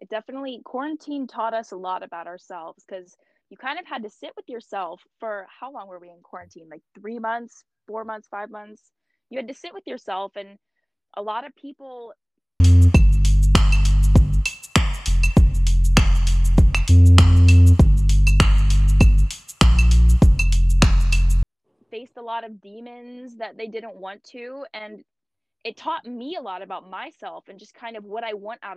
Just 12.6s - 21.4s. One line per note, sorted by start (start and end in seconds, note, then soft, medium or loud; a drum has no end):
12.60 12.87 F2 medium
12.64 open hi-hat medium
12.82 shaker medium
12.94 14.39 G1 loud
12.94 kick loud
12.94 claves medium
12.94 shaker medium
13.13 shaker soft
13.25 open hi-hat loud
13.43 shaker medium
13.55 finger snap loud
13.55 kick loud
13.55 shaker medium
13.72 claves medium
13.72 shaker soft
13.85 open hi-hat medium
14.03 shaker medium
14.16 kick loud
14.16 shaker medium
14.33 shaker soft
14.46 open hi-hat medium
14.46 claves medium
14.63 shaker medium
14.76 finger snap loud
14.76 kick medium
14.76 shaker medium
14.94 shaker soft
15.06 15.28 F1 medium
15.06 open hi-hat medium
15.23 claves medium
15.23 shaker medium
15.37 16.81 F1 loud
15.37 kick loud
15.37 shaker medium
15.54 shaker soft
15.67 open hi-hat medium
15.85 shaker medium
15.97 finger snap loud
15.97 kick loud
15.97 claves medium
15.97 shaker medium
16.15 shaker soft
16.27 open hi-hat medium
16.45 shaker medium
16.58 kick loud
16.58 shaker medium
16.75 finger snap soft
16.75 claves medium
16.75 shaker soft
16.88 17.72 F2 loud
16.88 open hi-hat medium
17.06 shaker medium
17.18 finger snap loud
17.18 kick loud
17.18 shaker medium
17.36 shaker soft
17.48 open hi-hat medium
17.48 claves medium
17.67 shaker medium
17.79 19.24 G1 loud
17.79 kick loud
17.79 shaker medium
17.97 shaker soft
18.09 open hi-hat medium
18.27 claves medium
18.27 shaker medium
18.40 finger snap loud
18.40 kick loud
18.40 shaker medium
18.58 shaker soft
18.70 open hi-hat medium
18.88 shaker medium
19.00 kick loud
19.00 claves medium
19.00 shaker medium
19.18 shaker soft
19.31 open hi-hat medium
19.49 shaker medium
19.61 20.15 A#1 loud
19.61 finger snap loud
19.61 kick medium
19.61 shaker medium
19.79 claves medium
19.79 shaker soft
19.91 open hi-hat medium
20.09 shaker medium
20.22 21.43 F1 loud
20.22 kick loud
20.22 shaker medium
20.39 claves medium
20.39 shaker soft
20.52 open hi-hat medium
20.70 shaker medium
20.82 finger snap loud
20.82 kick loud
20.82 shaker medium
21.00 shaker soft
21.12 open hi-hat medium
21.12 claves medium
21.30 shaker medium